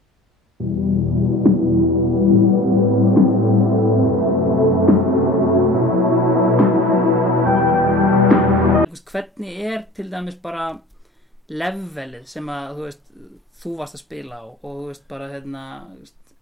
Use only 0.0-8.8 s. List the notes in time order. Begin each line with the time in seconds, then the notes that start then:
0.60 E2 B2 G3 E4
0.76 B4
0.85 F#5
1.46 snare
2.31 A2 C4 A4
2.78 E5
2.98 B5
3.17 snare
4.03 F#2 C3 A3 F#4
4.74 A5
4.88 snare
5.74 B2 F#3 E4 B4
6.24 B5
6.60 snare
7.45 E2 B2 G3 E4 G5
8.31 snare
8.74 D#5